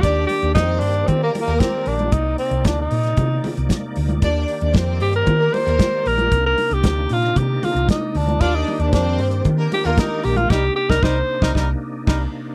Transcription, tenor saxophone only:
\new Staff \with { instrumentName = "Tenor saxophone" } { \time 4/4 \key ees \lydian \tempo 4 = 115 g'8 g'8 ees'8 d'8 \tuplet 3/2 { c'8 bes8 bes8 } c'8 d'8 | ees'8 c'8 \tuplet 3/2 { d'8 ees'4~ } ees'8. r4 r16 | r4. g'16 bes'8. c''4 bes'8~ | bes'16 bes'8 g'8. f'8 g'8 f'8 ees'8 d'8 |
f'16 ees'8 d'16 d'8 r4 g'16 f'16 ees'8 g'16 f'16 | g'8 g'16 bes'16 c''4 r2 | }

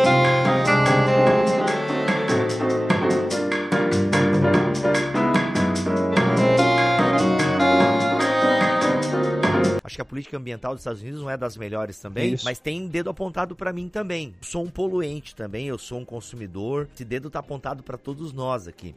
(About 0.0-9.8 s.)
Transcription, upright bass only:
\new Staff \with { instrumentName = "Upright bass" } { \clef bass \time 4/4 \key f \dorian \tempo 4 = 147 f,,4. c,4. d,4~ | d,4. a,,4. g,,4~ | g,,4. g,4. des,4~ | des,4. ges,4. ces,4~ |
ces,4. fis,4. a,,4~ | a,,4. d,4. g,,4 | }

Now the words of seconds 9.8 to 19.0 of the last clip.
Acho que a política ambiental dos Estados Unidos não é das melhores também, Isso. mas tem dedo apontado para mim também. Sou um poluente também, eu sou um consumidor. Esse dedo tá apontado para todos nós aqui.